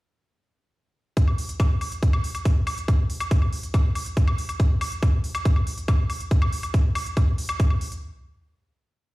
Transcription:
1.17 kick loud
1.17 closed hi-hat medium
1.28 high woodblock soft
1.38 open hi-hat loud
1.49 closed hi-hat medium
1.60 kick loud
1.60 closed hi-hat medium
1.60 high woodblock medium
1.81 open hi-hat medium
1.81 high woodblock soft
1.92 closed hi-hat medium
2.03 kick loud
2.03 closed hi-hat medium
2.13 high woodblock medium
2.24 open hi-hat loud
2.35 closed hi-hat medium
2.35 high woodblock soft
2.45 kick loud
2.45 closed hi-hat medium
2.67 open hi-hat medium
2.67 high woodblock medium
2.78 closed hi-hat medium
2.88 kick loud
2.88 closed hi-hat medium
2.88 high woodblock soft
3.10 open hi-hat loud
3.20 closed hi-hat medium
3.20 high woodblock medium
3.31 kick loud
3.31 closed hi-hat medium
3.42 high woodblock soft
3.53 open hi-hat medium
3.63 closed hi-hat medium
3.74 kick loud
3.74 closed hi-hat medium
3.74 high woodblock medium
3.95 open hi-hat loud
3.95 high woodblock soft
4.06 closed hi-hat medium
4.17 kick loud
4.17 closed hi-hat medium
4.28 high woodblock medium
4.38 open hi-hat medium
4.49 closed hi-hat medium
4.49 high woodblock soft
4.60 kick loud
4.60 closed hi-hat medium
4.81 open hi-hat loud
4.81 high woodblock medium
4.92 closed hi-hat medium
5.03 kick loud
5.03 closed hi-hat medium
5.03 high woodblock soft
5.24 open hi-hat loud
5.35 closed hi-hat medium
5.35 high woodblock medium
5.45 kick loud
5.45 closed hi-hat medium
5.56 high woodblock soft
5.67 open hi-hat loud
5.78 closed hi-hat medium
5.88 kick loud
5.88 closed hi-hat medium
5.88 high woodblock medium
6.10 open hi-hat loud
6.10 high woodblock soft
6.20 closed hi-hat medium
6.31 kick loud
6.31 closed hi-hat medium
6.42 high woodblock medium
6.53 open hi-hat loud
6.63 closed hi-hat medium
6.63 high woodblock soft
6.74 kick loud
6.74 closed hi-hat medium
6.95 open hi-hat loud
6.95 high woodblock medium
7.06 closed hi-hat medium
7.17 kick loud
7.17 closed hi-hat medium
7.17 high woodblock soft
7.38 open hi-hat loud
7.49 closed hi-hat medium
7.49 high woodblock medium
7.60 kick loud
7.60 closed hi-hat medium
7.70 high woodblock soft
7.81 open hi-hat loud
7.92 closed hi-hat medium

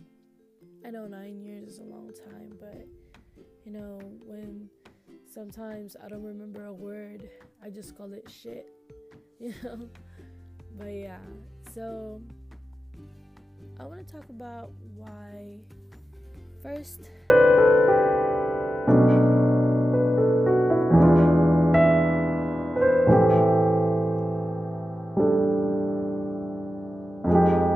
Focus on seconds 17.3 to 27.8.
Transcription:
17.30 18.83 C2 soft
17.30 18.84 C3 soft
17.30 18.85 D3 soft
17.30 18.86 B3 soft
17.30 18.86 C4 soft
17.30 18.87 D4 soft
17.30 18.87 E4 soft
17.30 17.88 G4 medium
17.30 18.87 B4 medium
17.30 18.87 C5 medium
17.30 18.87 D5 medium
17.58 17.77 A4 medium
17.88 18.86 G4 medium
18.87 20.97 B2 medium
18.87 20.98 F#3 soft
18.87 20.98 A3 soft
18.87 20.98 C#4 soft
18.87 20.98 D4 medium
19.93 20.42 B4 soft
20.18 20.63 A4 soft
20.46 20.78 F#4 soft
20.70 21.07 E4 soft
20.91 23.05 E2 medium
20.91 23.06 E3 soft
20.96 23.08 G#3 soft
21.00 23.10 D4 soft
21.00 23.11 F4 medium
21.74 22.73 E5 medium
22.76 22.79 B4 soft
22.81 24.13 C5 medium
23.07 27.26 A2 soft
23.07 27.27 E3 soft
23.07 27.27 A3 soft
23.07 27.28 C4 soft
23.12 27.28 G4 medium
25.17 27.27 G3 soft
25.17 27.28 D4 soft
25.17 27.28 A4 soft
27.24 27.75 F2 soft
27.24 27.75 F3 soft
27.29 27.75 G#3 soft
27.29 27.75 D#4 soft
27.35 27.75 G4 medium

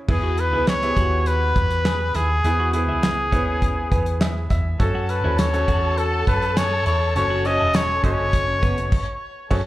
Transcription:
0.00 0.10 C#4 medium
0.00 0.09 E4 medium
0.00 0.09 G#4 medium
0.00 0.10 C#5 medium
0.08 0.52 E2 medium
0.08 0.93 E3 medium
0.08 0.44 B3 medium
0.08 0.44 E4 medium
0.08 0.44 G#4 medium
0.08 0.41 G#4 medium
0.08 0.44 B4 medium
0.08 kick loud
0.08 crash medium
0.23 0.37 F#4 medium
0.37 0.68 B4 medium
0.37 closed hi-hat medium
0.52 0.94 C#2 medium
0.52 0.77 B3 medium
0.52 0.67 E4 medium
0.52 0.77 E4 medium
0.52 0.77 G#4 medium
0.52 0.77 B4 medium
0.67 1.28 C#5 loud
0.67 snare loud
0.67 clap medium
0.67 closed hi-hat medium
0.82 1.78 B3 medium
0.82 1.78 E4 medium
0.82 0.89 G4 soft
0.82 1.78 B4 medium
0.82 closed hi-hat soft
0.89 1.81 G#4 medium
0.96 1.52 D#2 medium
0.96 1.53 F#4 medium
0.96 kick medium
0.96 closed hi-hat medium
1.26 2.17 B4 medium
1.26 closed hi-hat medium
1.56 2.11 E2 medium
1.56 kick medium
1.56 closed hi-hat medium
1.70 closed hi-hat medium
1.85 2.00 G#4 medium
1.85 snare loud
1.85 clap medium
1.85 closed hi-hat loud
2.14 2.42 D#2 medium
2.14 2.29 E4 medium
2.14 2.74 G#4 medium
2.14 snare soft
2.14 closed hi-hat medium
2.44 2.88 E2 loud
2.44 3.29 E3 medium
2.44 2.68 B3 medium
2.44 2.68 E4 medium
2.44 2.68 G#4 medium
2.44 2.69 B4 medium
2.44 closed hi-hat medium
2.60 2.73 F#4 medium
2.73 3.21 B3 medium
2.73 3.21 E4 medium
2.73 3.21 G#4 medium
2.73 4.47 G#4 medium
2.73 3.21 B4 medium
2.73 closed hi-hat medium
2.88 3.32 C#2 medium
2.88 3.03 E4 medium
3.03 snare loud
3.03 clap medium
3.03 closed hi-hat medium
3.32 3.87 D#2 medium
3.32 4.28 B3 medium
3.32 3.74 C#4 medium
3.32 4.28 E4 medium
3.32 4.28 G#4 medium
3.32 4.28 B4 medium
3.32 kick medium
3.32 closed hi-hat medium
3.62 kick medium
3.62 closed hi-hat medium
3.91 4.47 E2 loud
3.91 4.05 B3 medium
3.91 4.19 G#5 medium
3.91 kick medium
3.91 closed hi-hat medium
4.06 closed hi-hat medium
4.21 4.48 E5 medium
4.21 snare loud
4.21 clap medium
4.21 closed hi-hat medium
4.50 4.78 E2 medium
4.50 4.78 E5 medium
4.50 kick medium
4.50 snare soft
4.50 closed hi-hat medium
4.79 5.21 F#2 loud
4.79 5.15 C#4 medium
4.79 5.16 F#4 medium
4.79 5.16 A4 medium
4.79 8.88 A4 medium
4.79 5.11 A4 medium
4.79 5.16 C#5 medium
4.79 8.88 A5 medium
4.79 kick loud
4.79 closed hi-hat medium
4.95 5.09 F#4 medium
5.09 5.39 B4 medium
5.09 closed hi-hat medium
5.24 5.65 D#2 medium
5.24 5.48 C#4 medium
5.24 5.38 E4 medium
5.24 5.48 F#4 medium
5.24 5.48 A4 medium
5.24 5.48 C#5 medium
5.38 6.00 C#5 medium
5.38 snare loud
5.38 clap medium
5.38 closed hi-hat medium
5.38 tambourine medium
5.53 6.49 C#4 medium
5.53 6.49 F#4 medium
5.53 6.49 A4 medium
5.53 6.49 C#5 medium
5.53 closed hi-hat medium
5.68 6.23 E2 medium
5.68 6.24 F#4 medium
5.68 kick medium
5.68 closed hi-hat medium
5.98 6.27 A4 medium
5.98 closed hi-hat medium
6.27 6.82 F#2 loud
6.27 6.59 B4 medium
6.27 kick loud
6.27 closed hi-hat medium
6.42 closed hi-hat soft
6.56 6.70 G#4 medium
6.56 6.87 C#5 loud
6.56 snare loud
6.56 clap loud
6.56 closed hi-hat loud
6.56 tambourine medium
6.86 7.13 E2 medium
6.86 7.00 E4 medium
6.86 7.14 C#5 loud
6.86 closed hi-hat medium
7.15 7.59 F#1 medium
7.15 7.40 C#4 medium
7.15 7.40 F#4 medium
7.15 7.40 A4 medium
7.15 7.40 C#5 medium
7.15 7.47 C#5 loud
7.15 closed hi-hat medium
7.30 7.44 F#4 medium
7.45 7.93 C#4 medium
7.45 7.93 F#4 medium
7.45 7.93 A4 medium
7.45 7.93 C#5 medium
7.45 7.77 D#5 loud
7.45 closed hi-hat medium
7.59 8.00 E1 medium
7.59 7.74 E4 medium
7.74 8.04 C#5 loud
7.74 snare loud
7.74 clap medium
7.74 closed hi-hat medium
7.74 tambourine medium
8.04 8.59 F#1 medium
8.04 8.45 C#4 medium
8.04 8.92 C#4 medium
8.04 8.92 F#4 medium
8.04 8.92 A4 medium
8.04 9.18 C#5 loud
8.04 8.92 D#5 medium
8.04 kick medium
8.04 closed hi-hat medium
8.33 kick medium
8.33 closed hi-hat medium
8.62 8.90 F#1 loud
8.62 8.77 B3 medium
8.62 kick medium
8.62 closed hi-hat medium
8.78 closed hi-hat medium
8.92 kick loud
8.92 crash medium
9.51 9.66 F#2 loud
9.51 9.66 C#4 medium
9.51 9.66 F#4 medium
9.51 9.66 G#4 medium
9.51 9.66 A4 medium
9.51 9.66 C#5 loud
9.51 9.66 A5 medium
9.51 kick medium
9.51 crash medium

